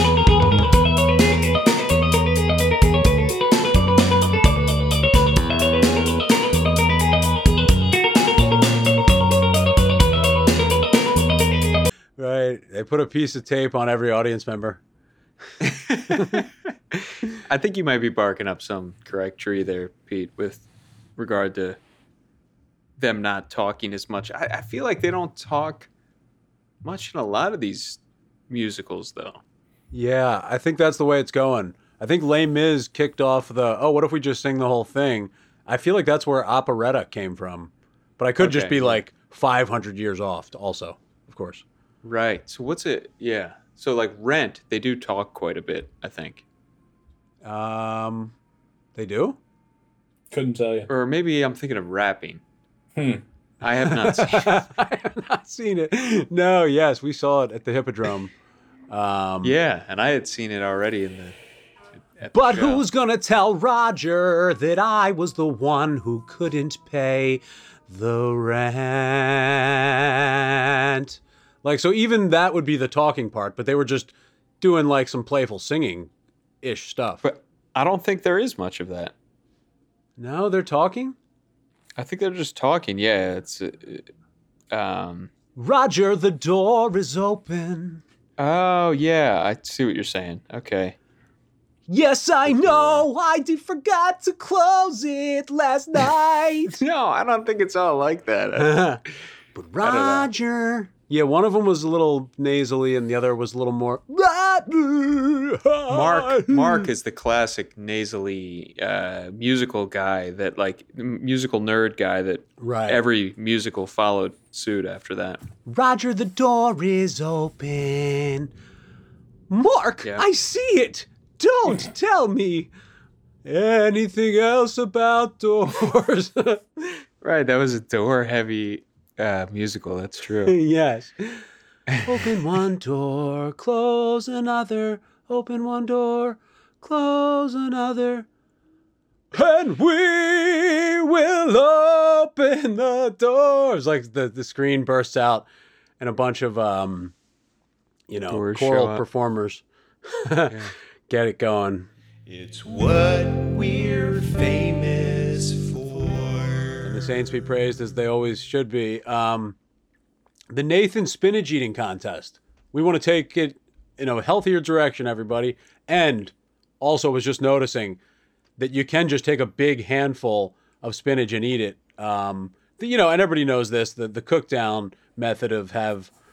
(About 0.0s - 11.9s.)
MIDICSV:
0, 0, Header, 1, 4, 480
1, 0, Start_track
1, 0, Tempo, 463679
1, 762, Time_signature, 5, 2, 24, 8
1, 12315, End_track
2, 0, Start_track
2, 0, Title_t, "Clean electric guitar"
2, 0, Program_c, 0, 27
2, 48, Note_on_c, 0, 71, 66
2, 165, Note_off_c, 0, 71, 0
2, 178, Note_on_c, 0, 70, 62
2, 290, Note_off_c, 0, 70, 0
2, 298, Note_on_c, 0, 68, 68
2, 410, Note_off_c, 0, 68, 0
2, 416, Note_on_c, 0, 71, 67
2, 529, Note_off_c, 0, 71, 0
2, 537, Note_on_c, 0, 70, 68
2, 651, Note_off_c, 0, 70, 0
2, 651, Note_on_c, 0, 71, 64
2, 753, Note_off_c, 0, 71, 0
2, 766, Note_on_c, 0, 71, 74
2, 880, Note_off_c, 0, 71, 0
2, 884, Note_on_c, 0, 76, 61
2, 1003, Note_off_c, 0, 76, 0
2, 1015, Note_on_c, 0, 73, 60
2, 1125, Note_on_c, 0, 71, 58
2, 1129, Note_off_c, 0, 73, 0
2, 1239, Note_off_c, 0, 71, 0
2, 1243, Note_on_c, 0, 68, 63
2, 1368, Note_off_c, 0, 68, 0
2, 1368, Note_on_c, 0, 70, 65
2, 1485, Note_off_c, 0, 70, 0
2, 1485, Note_on_c, 0, 71, 60
2, 1604, Note_off_c, 0, 71, 0
2, 1605, Note_on_c, 0, 75, 58
2, 1724, Note_off_c, 0, 75, 0
2, 1733, Note_on_c, 0, 70, 66
2, 1853, Note_off_c, 0, 70, 0
2, 1853, Note_on_c, 0, 71, 62
2, 1967, Note_on_c, 0, 73, 62
2, 1968, Note_off_c, 0, 71, 0
2, 2085, Note_off_c, 0, 73, 0
2, 2096, Note_on_c, 0, 75, 54
2, 2210, Note_off_c, 0, 75, 0
2, 2214, Note_on_c, 0, 70, 74
2, 2328, Note_off_c, 0, 70, 0
2, 2343, Note_on_c, 0, 71, 63
2, 2453, Note_off_c, 0, 71, 0
2, 2453, Note_on_c, 0, 68, 64
2, 2568, Note_off_c, 0, 68, 0
2, 2583, Note_on_c, 0, 75, 61
2, 2693, Note_off_c, 0, 75, 0
2, 2695, Note_on_c, 0, 71, 68
2, 2804, Note_off_c, 0, 71, 0
2, 2809, Note_on_c, 0, 70, 62
2, 2931, Note_off_c, 0, 70, 0
2, 2931, Note_on_c, 0, 68, 64
2, 3044, Note_on_c, 0, 73, 58
2, 3047, Note_off_c, 0, 68, 0
2, 3164, Note_off_c, 0, 73, 0
2, 3170, Note_on_c, 0, 71, 69
2, 3296, Note_off_c, 0, 71, 0
2, 3296, Note_on_c, 0, 69, 65
2, 3419, Note_off_c, 0, 69, 0
2, 3419, Note_on_c, 0, 66, 66
2, 3530, Note_on_c, 0, 71, 57
2, 3532, Note_off_c, 0, 66, 0
2, 3654, Note_off_c, 0, 71, 0
2, 3654, Note_on_c, 0, 69, 65
2, 3769, Note_off_c, 0, 69, 0
2, 3777, Note_on_c, 0, 71, 64
2, 3886, Note_off_c, 0, 71, 0
2, 3890, Note_on_c, 0, 74, 58
2, 4007, Note_off_c, 0, 74, 0
2, 4017, Note_on_c, 0, 71, 60
2, 4134, Note_off_c, 0, 71, 0
2, 4134, Note_on_c, 0, 74, 69
2, 4250, Note_off_c, 0, 74, 0
2, 4259, Note_on_c, 0, 71, 58
2, 4373, Note_off_c, 0, 71, 0
2, 4373, Note_on_c, 0, 74, 65
2, 4486, Note_on_c, 0, 69, 57
2, 4489, Note_off_c, 0, 74, 0
2, 4606, Note_off_c, 0, 69, 0
2, 4614, Note_on_c, 0, 74, 80
2, 4724, Note_off_c, 0, 74, 0
2, 4724, Note_on_c, 0, 71, 68
2, 4848, Note_off_c, 0, 71, 0
2, 4848, Note_on_c, 0, 74, 63
2, 4974, Note_off_c, 0, 74, 0
2, 4974, Note_on_c, 0, 71, 65
2, 5087, Note_off_c, 0, 71, 0
2, 5087, Note_on_c, 0, 74, 67
2, 5206, Note_off_c, 0, 74, 0
2, 5212, Note_on_c, 0, 73, 61
2, 5329, Note_off_c, 0, 73, 0
2, 5333, Note_on_c, 0, 71, 65
2, 5452, Note_off_c, 0, 71, 0
2, 5452, Note_on_c, 0, 73, 55
2, 5566, Note_off_c, 0, 73, 0
2, 5566, Note_on_c, 0, 71, 80
2, 5686, Note_off_c, 0, 71, 0
2, 5698, Note_on_c, 0, 76, 66
2, 5812, Note_off_c, 0, 76, 0
2, 5817, Note_on_c, 0, 73, 69
2, 5931, Note_off_c, 0, 73, 0
2, 5933, Note_on_c, 0, 71, 62
2, 6048, Note_off_c, 0, 71, 0
2, 6048, Note_on_c, 0, 68, 69
2, 6167, Note_off_c, 0, 68, 0
2, 6175, Note_on_c, 0, 70, 66
2, 6290, Note_off_c, 0, 70, 0
2, 6290, Note_on_c, 0, 71, 67
2, 6417, Note_off_c, 0, 71, 0
2, 6417, Note_on_c, 0, 75, 59
2, 6531, Note_off_c, 0, 75, 0
2, 6537, Note_on_c, 0, 70, 67
2, 6651, Note_off_c, 0, 70, 0
2, 6656, Note_on_c, 0, 71, 60
2, 6776, Note_off_c, 0, 71, 0
2, 6776, Note_on_c, 0, 73, 66
2, 6887, Note_off_c, 0, 73, 0
2, 6891, Note_on_c, 0, 75, 55
2, 7008, Note_off_c, 0, 75, 0
2, 7024, Note_on_c, 0, 70, 78
2, 7134, Note_off_c, 0, 70, 0
2, 7138, Note_on_c, 0, 71, 67
2, 7257, Note_off_c, 0, 71, 0
2, 7257, Note_on_c, 0, 68, 66
2, 7371, Note_off_c, 0, 68, 0
2, 7382, Note_on_c, 0, 75, 65
2, 7490, Note_off_c, 0, 75, 0
2, 7490, Note_on_c, 0, 71, 71
2, 7619, Note_off_c, 0, 71, 0
2, 7619, Note_on_c, 0, 70, 66
2, 7731, Note_off_c, 0, 70, 0
2, 7731, Note_on_c, 0, 68, 67
2, 7843, Note_off_c, 0, 68, 0
2, 7843, Note_on_c, 0, 71, 62
2, 7970, Note_off_c, 0, 71, 0
2, 7970, Note_on_c, 0, 70, 83
2, 8092, Note_off_c, 0, 70, 0
2, 8092, Note_on_c, 0, 68, 67
2, 8208, Note_off_c, 0, 68, 0
2, 8212, Note_on_c, 0, 66, 65
2, 8324, Note_on_c, 0, 70, 63
2, 8328, Note_off_c, 0, 66, 0
2, 8451, Note_off_c, 0, 70, 0
2, 8451, Note_on_c, 0, 68, 68
2, 8562, Note_off_c, 0, 68, 0
2, 8567, Note_on_c, 0, 70, 63
2, 8687, Note_off_c, 0, 70, 0
2, 8687, Note_on_c, 0, 73, 65
2, 8806, Note_off_c, 0, 73, 0
2, 8818, Note_on_c, 0, 70, 62
2, 8928, Note_off_c, 0, 70, 0
2, 8928, Note_on_c, 0, 73, 71
2, 9053, Note_off_c, 0, 73, 0
2, 9053, Note_on_c, 0, 70, 61
2, 9168, Note_off_c, 0, 70, 0
2, 9176, Note_on_c, 0, 73, 66
2, 9293, Note_off_c, 0, 73, 0
2, 9293, Note_on_c, 0, 70, 61
2, 9408, Note_off_c, 0, 70, 0
2, 9416, Note_on_c, 0, 73, 80
2, 9531, Note_off_c, 0, 73, 0
2, 9531, Note_on_c, 0, 70, 60
2, 9640, Note_off_c, 0, 70, 0
2, 9644, Note_on_c, 0, 73, 61
2, 9753, Note_off_c, 0, 73, 0
2, 9757, Note_on_c, 0, 70, 64
2, 9874, Note_off_c, 0, 70, 0
2, 9878, Note_on_c, 0, 75, 68
2, 9999, Note_off_c, 0, 75, 0
2, 10003, Note_on_c, 0, 73, 65
2, 10123, Note_off_c, 0, 73, 0
2, 10129, Note_on_c, 0, 71, 62
2, 10244, Note_off_c, 0, 71, 0
2, 10244, Note_on_c, 0, 73, 58
2, 10346, Note_off_c, 0, 73, 0
2, 10351, Note_on_c, 0, 71, 78
2, 10476, Note_off_c, 0, 71, 0
2, 10489, Note_on_c, 0, 76, 62
2, 10599, Note_off_c, 0, 76, 0
2, 10603, Note_on_c, 0, 73, 66
2, 10721, Note_off_c, 0, 73, 0
2, 10721, Note_on_c, 0, 71, 63
2, 10841, Note_off_c, 0, 71, 0
2, 10841, Note_on_c, 0, 68, 67
2, 10961, Note_off_c, 0, 68, 0
2, 10968, Note_on_c, 0, 70, 67
2, 11084, Note_off_c, 0, 70, 0
2, 11090, Note_on_c, 0, 71, 66
2, 11209, Note_off_c, 0, 71, 0
2, 11209, Note_on_c, 0, 75, 58
2, 11325, Note_off_c, 0, 75, 0
2, 11330, Note_on_c, 0, 70, 75
2, 11445, Note_off_c, 0, 70, 0
2, 11452, Note_on_c, 0, 71, 61
2, 11572, Note_off_c, 0, 71, 0
2, 11572, Note_on_c, 0, 73, 61
2, 11686, Note_off_c, 0, 73, 0
2, 11696, Note_on_c, 0, 75, 61
2, 11805, Note_on_c, 0, 70, 78
2, 11808, Note_off_c, 0, 75, 0
2, 11920, Note_off_c, 0, 70, 0
2, 11920, Note_on_c, 0, 71, 64
2, 12039, Note_off_c, 0, 71, 0
2, 12039, Note_on_c, 0, 68, 68
2, 12159, Note_off_c, 0, 68, 0
2, 12159, Note_on_c, 0, 75, 62
2, 12276, Note_on_c, 0, 71, 73
2, 12279, Note_off_c, 0, 75, 0
2, 12315, Note_off_c, 0, 71, 0
2, 12315, End_track
3, 0, Start_track
3, 0, Title_t, "Fingered electric bass"
3, 0, Program_c, 1, 33
3, 0, Note_on_c, 1, 40, 88
3, 220, Note_off_c, 1, 40, 0
3, 282, Note_on_c, 1, 40, 77
3, 491, Note_off_c, 1, 40, 0
3, 532, Note_on_c, 1, 44, 83
3, 632, Note_off_c, 1, 44, 0
3, 755, Note_on_c, 1, 40, 93
3, 1595, Note_off_c, 1, 40, 0
3, 1973, Note_on_c, 1, 40, 74
3, 2805, Note_off_c, 1, 40, 0
3, 2918, Note_on_c, 1, 40, 84
3, 3130, Note_off_c, 1, 40, 0
3, 3160, Note_on_c, 1, 38, 85
3, 3371, Note_off_c, 1, 38, 0
3, 3877, Note_on_c, 1, 42, 74
3, 4508, Note_off_c, 1, 42, 0
3, 4595, Note_on_c, 1, 38, 83
3, 5227, Note_off_c, 1, 38, 0
3, 5320, Note_on_c, 1, 38, 82
3, 5555, Note_off_c, 1, 38, 0
3, 5555, Note_on_c, 1, 40, 95
3, 6396, Note_off_c, 1, 40, 0
3, 6757, Note_on_c, 1, 40, 84
3, 7596, Note_off_c, 1, 40, 0
3, 7718, Note_on_c, 1, 40, 81
3, 7930, Note_off_c, 1, 40, 0
3, 7960, Note_on_c, 1, 42, 86
3, 8171, Note_off_c, 1, 42, 0
3, 8679, Note_on_c, 1, 46, 81
3, 9308, Note_off_c, 1, 46, 0
3, 9402, Note_on_c, 1, 42, 83
3, 10029, Note_off_c, 1, 42, 0
3, 10117, Note_on_c, 1, 42, 75
3, 10355, Note_off_c, 1, 42, 0
3, 10355, Note_on_c, 1, 40, 90
3, 11193, Note_off_c, 1, 40, 0
3, 11550, Note_on_c, 1, 40, 77
3, 12315, Note_off_c, 1, 40, 0
3, 12315, End_track
4, 0, Start_track
4, 0, Title_t, "Drums"
4, 279, Note_on_c, 9, 36, 87
4, 282, Note_on_c, 9, 47, 55
4, 383, Note_off_c, 9, 36, 0
4, 386, Note_off_c, 9, 47, 0
4, 438, Note_on_c, 9, 45, 68
4, 541, Note_off_c, 9, 45, 0
4, 605, Note_on_c, 9, 43, 74
4, 709, Note_off_c, 9, 43, 0
4, 752, Note_on_c, 9, 42, 70
4, 757, Note_on_c, 9, 36, 91
4, 855, Note_off_c, 9, 42, 0
4, 860, Note_off_c, 9, 36, 0
4, 1002, Note_on_c, 9, 42, 50
4, 1106, Note_off_c, 9, 42, 0
4, 1231, Note_on_c, 9, 42, 67
4, 1235, Note_on_c, 9, 38, 86
4, 1334, Note_off_c, 9, 42, 0
4, 1338, Note_off_c, 9, 38, 0
4, 1474, Note_on_c, 9, 42, 48
4, 1577, Note_off_c, 9, 42, 0
4, 1720, Note_on_c, 9, 42, 68
4, 1724, Note_on_c, 9, 38, 88
4, 1824, Note_off_c, 9, 42, 0
4, 1828, Note_off_c, 9, 38, 0
4, 1957, Note_on_c, 9, 42, 53
4, 2061, Note_off_c, 9, 42, 0
4, 2195, Note_on_c, 9, 42, 77
4, 2299, Note_off_c, 9, 42, 0
4, 2439, Note_on_c, 9, 42, 52
4, 2542, Note_off_c, 9, 42, 0
4, 2675, Note_on_c, 9, 42, 70
4, 2778, Note_off_c, 9, 42, 0
4, 2917, Note_on_c, 9, 42, 55
4, 2919, Note_on_c, 9, 36, 71
4, 3020, Note_off_c, 9, 42, 0
4, 3022, Note_off_c, 9, 36, 0
4, 3153, Note_on_c, 9, 42, 73
4, 3158, Note_on_c, 9, 36, 99
4, 3257, Note_off_c, 9, 42, 0
4, 3262, Note_off_c, 9, 36, 0
4, 3404, Note_on_c, 9, 42, 55
4, 3508, Note_off_c, 9, 42, 0
4, 3639, Note_on_c, 9, 42, 71
4, 3643, Note_on_c, 9, 38, 91
4, 3743, Note_off_c, 9, 42, 0
4, 3747, Note_off_c, 9, 38, 0
4, 3875, Note_on_c, 9, 42, 46
4, 3877, Note_on_c, 9, 36, 62
4, 3979, Note_off_c, 9, 42, 0
4, 3981, Note_off_c, 9, 36, 0
4, 4117, Note_on_c, 9, 42, 66
4, 4121, Note_on_c, 9, 38, 96
4, 4220, Note_off_c, 9, 42, 0
4, 4224, Note_off_c, 9, 38, 0
4, 4364, Note_on_c, 9, 42, 50
4, 4467, Note_off_c, 9, 42, 0
4, 4598, Note_on_c, 9, 36, 96
4, 4600, Note_on_c, 9, 42, 68
4, 4701, Note_off_c, 9, 36, 0
4, 4703, Note_off_c, 9, 42, 0
4, 4839, Note_on_c, 9, 42, 51
4, 4943, Note_off_c, 9, 42, 0
4, 5081, Note_on_c, 9, 42, 62
4, 5185, Note_off_c, 9, 42, 0
4, 5318, Note_on_c, 9, 36, 70
4, 5319, Note_on_c, 9, 42, 54
4, 5324, Note_on_c, 9, 38, 31
4, 5422, Note_off_c, 9, 36, 0
4, 5423, Note_off_c, 9, 42, 0
4, 5427, Note_off_c, 9, 38, 0
4, 5549, Note_on_c, 9, 42, 69
4, 5556, Note_on_c, 9, 36, 99
4, 5653, Note_off_c, 9, 42, 0
4, 5660, Note_off_c, 9, 36, 0
4, 5790, Note_on_c, 9, 42, 58
4, 5894, Note_off_c, 9, 42, 0
4, 6030, Note_on_c, 9, 42, 66
4, 6034, Note_on_c, 9, 38, 91
4, 6134, Note_off_c, 9, 42, 0
4, 6138, Note_off_c, 9, 38, 0
4, 6273, Note_on_c, 9, 42, 55
4, 6377, Note_off_c, 9, 42, 0
4, 6515, Note_on_c, 9, 42, 70
4, 6519, Note_on_c, 9, 38, 92
4, 6619, Note_off_c, 9, 42, 0
4, 6623, Note_off_c, 9, 38, 0
4, 6760, Note_on_c, 9, 42, 54
4, 6863, Note_off_c, 9, 42, 0
4, 7000, Note_on_c, 9, 42, 74
4, 7104, Note_off_c, 9, 42, 0
4, 7240, Note_on_c, 9, 42, 52
4, 7343, Note_off_c, 9, 42, 0
4, 7477, Note_on_c, 9, 42, 73
4, 7581, Note_off_c, 9, 42, 0
4, 7720, Note_on_c, 9, 36, 72
4, 7720, Note_on_c, 9, 42, 56
4, 7823, Note_off_c, 9, 36, 0
4, 7823, Note_off_c, 9, 42, 0
4, 7956, Note_on_c, 9, 42, 72
4, 7959, Note_on_c, 9, 36, 98
4, 8059, Note_off_c, 9, 42, 0
4, 8062, Note_off_c, 9, 36, 0
4, 8205, Note_on_c, 9, 42, 52
4, 8309, Note_off_c, 9, 42, 0
4, 8439, Note_on_c, 9, 42, 68
4, 8443, Note_on_c, 9, 38, 93
4, 8542, Note_off_c, 9, 42, 0
4, 8546, Note_off_c, 9, 38, 0
4, 8677, Note_on_c, 9, 36, 68
4, 8677, Note_on_c, 9, 42, 49
4, 8780, Note_off_c, 9, 36, 0
4, 8780, Note_off_c, 9, 42, 0
4, 8923, Note_on_c, 9, 42, 70
4, 8927, Note_on_c, 9, 38, 92
4, 9026, Note_off_c, 9, 42, 0
4, 9031, Note_off_c, 9, 38, 0
4, 9158, Note_on_c, 9, 42, 50
4, 9262, Note_off_c, 9, 42, 0
4, 9398, Note_on_c, 9, 36, 99
4, 9402, Note_on_c, 9, 42, 73
4, 9501, Note_off_c, 9, 36, 0
4, 9506, Note_off_c, 9, 42, 0
4, 9639, Note_on_c, 9, 42, 48
4, 9742, Note_off_c, 9, 42, 0
4, 9879, Note_on_c, 9, 42, 67
4, 9982, Note_off_c, 9, 42, 0
4, 10116, Note_on_c, 9, 42, 55
4, 10117, Note_on_c, 9, 36, 68
4, 10220, Note_off_c, 9, 42, 0
4, 10221, Note_off_c, 9, 36, 0
4, 10353, Note_on_c, 9, 42, 77
4, 10356, Note_on_c, 9, 36, 100
4, 10456, Note_off_c, 9, 42, 0
4, 10460, Note_off_c, 9, 36, 0
4, 10598, Note_on_c, 9, 42, 56
4, 10701, Note_off_c, 9, 42, 0
4, 10839, Note_on_c, 9, 42, 74
4, 10844, Note_on_c, 9, 38, 88
4, 10943, Note_off_c, 9, 42, 0
4, 10947, Note_off_c, 9, 38, 0
4, 11077, Note_on_c, 9, 42, 57
4, 11180, Note_off_c, 9, 42, 0
4, 11315, Note_on_c, 9, 42, 71
4, 11319, Note_on_c, 9, 38, 95
4, 11418, Note_off_c, 9, 42, 0
4, 11422, Note_off_c, 9, 38, 0
4, 11557, Note_on_c, 9, 42, 55
4, 11660, Note_off_c, 9, 42, 0
4, 11788, Note_on_c, 9, 42, 83
4, 11892, Note_off_c, 9, 42, 0
4, 12025, Note_on_c, 9, 42, 50
4, 12129, Note_off_c, 9, 42, 0
4, 12269, Note_on_c, 9, 42, 69
4, 12315, Note_off_c, 9, 42, 0
4, 12315, End_track
0, 0, End_of_file